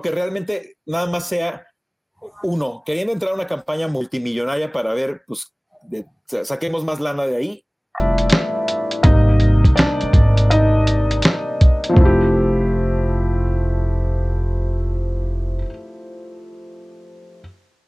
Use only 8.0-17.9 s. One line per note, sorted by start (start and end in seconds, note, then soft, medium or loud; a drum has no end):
8.00 8.27 F1 medium
8.00 9.06 E3 medium
8.00 9.04 G3 medium
8.00 9.05 A3 medium
8.00 9.05 D4 medium
8.00 9.05 E4 medium
8.00 9.05 F4 medium
8.00 9.05 D5 medium
8.00 9.05 E5 medium
8.00 9.06 F5 medium
8.18 closed hi-hat soft
8.30 snare loud
8.30 closed hi-hat medium
8.68 closed hi-hat medium
8.91 closed hi-hat soft
9.03 9.61 G#1 loud
9.03 11.93 C3 medium
9.03 11.93 G3 soft
9.03 11.93 A#3 medium
9.03 9.74 D#4 medium
9.03 9.73 D#5 medium
9.03 kick loud
9.03 closed hi-hat medium
9.40 closed hi-hat medium
9.64 9.77 C2 medium
9.64 kick medium
9.64 closed hi-hat soft
9.75 10.47 D4 medium
9.75 10.52 D5 medium
9.75 snare loud
9.75 closed hi-hat medium
10.00 muted upright bass stroke soft
10.00 closed hi-hat soft
10.13 11.20 G#1 medium
10.13 kick medium
10.13 closed hi-hat medium
10.37 closed hi-hat soft
10.50 11.57 D#4 medium
10.50 11.56 D#5 medium
10.50 closed hi-hat medium
10.87 closed hi-hat medium
11.11 closed hi-hat soft
11.22 snare loud
11.22 closed hi-hat medium
11.61 kick medium
11.61 closed hi-hat medium
11.84 closed hi-hat soft
11.89 15.54 F3 medium
11.93 15.62 F1 medium
11.93 15.58 A3 medium
11.93 15.62 C4 medium
11.93 kick medium
12.01 15.66 E4 medium
12.05 15.70 G4 medium